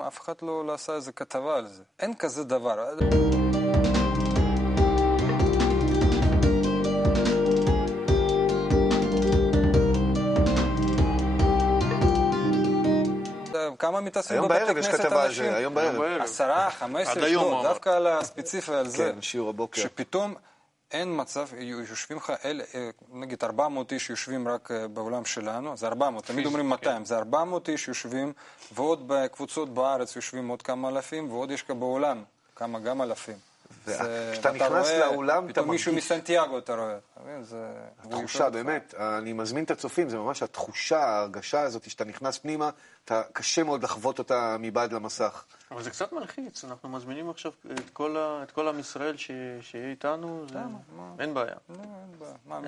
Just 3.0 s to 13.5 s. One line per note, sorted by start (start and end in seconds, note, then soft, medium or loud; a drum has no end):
3.00 3.11 G1 loud
3.00 3.11 G3 medium
3.00 9.70 G3 medium
3.00 3.14 D4 medium
3.00 9.70 G4 medium
3.00 3.14 A#4 medium
3.00 kick loud
3.10 3.51 C2 loud
3.10 3.64 C3 loud
3.10 6.39 D#3 medium
3.10 3.65 G3 medium
3.10 6.39 C4 medium
3.10 3.65 D#4 loud
3.10 3.28 A#4 loud
3.10 kick loud
3.10 closed hi-hat medium
3.32 3.49 C5 medium
3.32 closed hi-hat medium
3.53 3.82 D5 medium
3.53 closed hi-hat medium
3.73 4.06 C2 loud
3.73 4.09 C3 medium
3.73 4.09 G3 medium
3.73 4.10 D#4 medium
3.73 kick medium
3.73 closed hi-hat medium
3.84 3.93 C5 medium
3.84 snare medium
3.94 4.34 C5 medium
3.94 snare loud
3.94 clap loud
3.94 closed hi-hat medium
4.05 4.34 A#1 loud
4.14 4.85 C3 medium
4.14 4.86 G3 medium
4.14 4.86 D#4 medium
4.14 closed hi-hat medium
4.20 closed hi-hat medium
4.25 closed hi-hat medium
4.31 closed hi-hat medium
4.36 4.76 C2 loud
4.36 4.52 G#4 medium
4.36 kick loud
4.36 closed hi-hat medium
4.57 closed hi-hat medium
4.77 5.20 C2 loud
4.77 5.16 G4 loud
4.77 kick loud
4.77 closed hi-hat medium
4.98 closed hi-hat medium
5.19 5.38 C3 loud
5.19 5.35 F4 loud
5.19 closed hi-hat medium
5.29 cross-stick loud
5.39 5.99 C2 loud
5.39 5.75 C3 medium
5.39 5.75 G3 medium
5.39 5.76 F4 medium
5.39 5.69 G4 medium
5.39 kick medium
5.39 closed hi-hat soft
5.46 closed hi-hat medium
5.53 closed hi-hat medium
5.60 snare loud
5.60 clap loud
5.60 closed hi-hat medium
5.70 5.87 F4 medium
5.80 6.16 C3 medium
5.80 6.16 G3 medium
5.80 6.17 D#4 medium
5.80 closed hi-hat soft
5.88 5.99 G4 medium
5.88 closed hi-hat medium
5.95 closed hi-hat medium
6.01 6.21 C2 loud
6.01 6.18 G4 medium
6.01 kick loud
6.01 closed hi-hat loud
6.12 snare medium
6.21 6.32 C2 loud
6.21 6.39 C3 medium
6.21 6.40 G3 medium
6.21 6.39 D#4 medium
6.21 6.41 D#4 medium
6.21 kick medium
6.21 open hi-hat medium
6.32 6.42 C2 loud
6.32 kick loud
6.41 7.02 G1 loud
6.41 9.71 D3 medium
6.41 6.95 G3 loud
6.41 9.71 A#3 medium
6.41 6.96 D4 loud
6.41 6.59 A#4 loud
6.41 6.96 A#4 loud
6.41 kick loud
6.41 closed hi-hat medium
6.63 6.80 C5 medium
6.63 closed hi-hat medium
6.84 7.14 D5 medium
6.84 closed hi-hat medium
7.03 7.64 G1 loud
7.03 7.40 G3 medium
7.03 7.40 D4 medium
7.03 7.41 F4 medium
7.03 kick medium
7.03 closed hi-hat medium
7.15 7.24 A#4 medium
7.15 snare medium
7.25 7.65 A#4 medium
7.25 snare loud
7.25 clap medium
7.25 closed hi-hat medium
7.45 8.16 G3 medium
7.45 8.17 D4 medium
7.45 8.17 A#4 medium
7.45 closed hi-hat medium
7.51 closed hi-hat medium
7.57 closed hi-hat medium
7.62 closed hi-hat medium
7.67 7.87 G1 loud
7.67 7.83 G#4 medium
7.67 kick loud
7.67 closed hi-hat medium
7.88 closed hi-hat medium
8.08 8.68 G1 loud
8.08 8.47 G4 loud
8.08 kick loud
8.08 closed hi-hat medium
8.29 closed hi-hat medium
8.49 8.66 F4 loud
8.49 closed hi-hat medium
8.70 9.13 G1 loud
8.70 9.06 G3 medium
8.70 9.06 D4 medium
8.70 9.00 G4 medium
8.70 9.07 A#4 medium
8.70 kick medium
8.70 closed hi-hat medium
8.91 snare loud
8.91 clap loud
8.91 closed hi-hat medium
9.02 9.18 F4 medium
9.10 9.31 A#1 loud
9.10 9.46 G3 medium
9.10 9.47 D4 medium
9.10 9.47 A#4 medium
9.10 closed hi-hat medium
9.17 closed hi-hat medium
9.22 9.30 G4 medium
9.22 closed hi-hat medium
9.27 closed hi-hat medium
9.32 9.52 G1 loud
9.32 9.49 G4 medium
9.32 kick loud
9.32 closed hi-hat loud
9.52 9.63 G1 loud
9.52 9.70 G3 medium
9.52 9.71 D4 medium
9.52 9.70 D4 medium
9.52 9.71 A#4 medium
9.52 kick medium
9.52 closed hi-hat medium
9.64 9.73 G1 loud
9.64 kick loud
9.72 10.14 C2 loud
9.72 10.26 C3 loud
9.72 13.02 D#3 medium
9.72 10.27 G3 medium
9.72 13.02 G3 medium
9.72 13.02 C4 medium
9.72 10.27 D#4 loud
9.72 13.02 G4 medium
9.72 9.90 A#4 loud
9.72 kick loud
9.72 closed hi-hat medium
9.94 10.11 C5 medium
9.94 closed hi-hat medium
10.15 10.45 D5 medium
10.15 closed hi-hat medium
10.35 10.68 C2 loud
10.35 10.71 C3 medium
10.35 10.72 G3 medium
10.35 10.72 D#4 medium
10.35 kick medium
10.35 closed hi-hat medium
10.46 10.55 C5 medium
10.46 snare medium
10.57 10.96 C5 medium
10.57 snare loud
10.57 clap loud
10.57 closed hi-hat medium
10.67 10.96 A#1 loud
10.76 11.47 C3 medium
10.76 11.48 G3 medium
10.76 11.49 D#4 medium
10.76 closed hi-hat medium
10.82 closed hi-hat medium
10.88 closed hi-hat medium
10.93 closed hi-hat medium
10.98 11.38 C2 loud
10.98 11.14 G#4 medium
10.98 kick loud
10.98 closed hi-hat medium
11.19 closed hi-hat medium
11.39 11.82 C2 loud
11.39 11.78 G4 loud
11.39 kick loud
11.39 closed hi-hat medium
11.60 closed hi-hat medium
11.81 12.00 C3 loud
11.81 11.97 F4 medium
11.81 closed hi-hat medium
11.91 cross-stick loud
12.01 12.21 C2 loud
12.01 12.37 C3 medium
12.01 12.37 G3 medium
12.01 12.38 F4 medium
12.01 12.31 G4 medium
12.01 kick medium
12.01 closed hi-hat soft
12.08 closed hi-hat medium
12.15 closed hi-hat medium
12.32 12.49 F4 medium
12.42 12.78 C3 medium
12.42 12.78 G3 medium
12.42 12.79 D#4 medium
12.53 12.61 G4 medium
12.64 12.80 G4 medium
12.83 13.01 C3 medium
12.83 13.02 G3 medium
12.83 13.01 D#4 medium
12.83 13.03 D#4 medium
13.05 13.53 D3 medium
13.05 13.53 G3 medium
13.05 13.53 A#3 medium
13.05 13.53 G4 medium
13.05 closed hi-hat medium
13.25 closed hi-hat medium
13.46 closed hi-hat medium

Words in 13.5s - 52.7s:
אה, כמה מתעסקים היום בבתי בערב יש כנסת כתבה על אנשים? זה, היום בערב. עשרה, חמש עד עשרה היום. דווקא על הספציפי על זה. כן, שיעור הבוקר. שפתאום אין מצב, יושבים לך, אל, אה, נגיד 400 איש יושבים רק אה, בעולם שלנו, זה 400, תמיד אומרים כן. 200, זה 400 איש יושבים, ועוד בקבוצות בארץ יושבים עוד כמה אלפים, ועוד יש כאן בעולם כמה גם אלפים. כשאתה נכנס לאולם, אתה פתאום מישהו מסנטיאגו אתה רואה, אתה מבין? זה... התחושה, באמת, אני מזמין את הצופים, זה ממש התחושה, ההרגשה הזאת, שאתה נכנס פנימה, אתה, קשה מאוד לחוות אותה מבעד למסך. אבל זה קצת מלחיץ, אנחנו מזמינים עכשיו את כל, ה, את כל עם ישראל שיהיה איתנו, זה... אין בעיה. לא, אין בעיה.